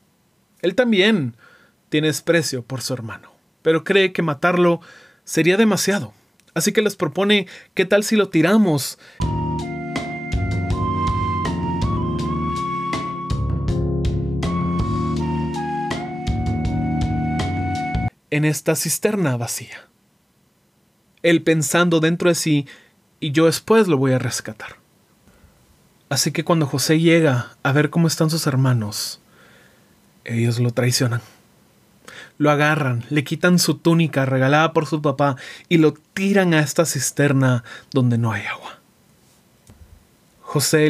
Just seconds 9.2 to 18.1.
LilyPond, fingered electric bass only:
\new Staff \with { instrumentName = "Fingered electric bass" } { \clef bass \time 4/4 \key ees \dorian \tempo 4 = 81 ees,8 r4 ges,4. f,8 ees,8~ | ees,8 r4 des,4. f,8 ees,8~ | ees,8 r4 ees,4. ges,8 r16 bes,,16 | }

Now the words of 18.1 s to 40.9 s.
en esta cisterna vacía. Él pensando dentro de sí, y yo después lo voy a rescatar. Así que cuando José llega a ver cómo están sus hermanos, ellos lo traicionan. Lo agarran, le quitan su túnica regalada por su papá y lo tiran a esta cisterna donde no hay agua. José